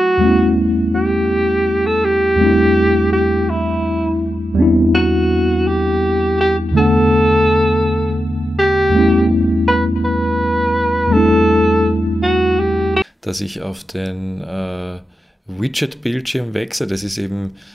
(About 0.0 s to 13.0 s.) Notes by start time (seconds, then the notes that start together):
Already playing: F#3 A3 C4 E4 F#4
0.18 E2 G3 A3
0.23 B3 C#4 E4
0.95 G4
1.86 A4
2.04 G4
2.36 E2 G3 A3
2.41 C4 D4 E4
3.13 G4
3.50 E4
4.54 E2 G3 B3
4.59 C4 D4 E4
4.95 F#4
5.68 G4
6.41 G4
6.71 E2 D3 A3
6.76 B3 D4 A4 F#5
8.59 G4
8.90 E2 G3 A3
8.95 B3 C#4 E4
9.68 B4
10.05 B4
11.08 E2 G3 A3
11.13 C4 D4 E4 A4
12.23 F#4
12.60 G4
12.96 G4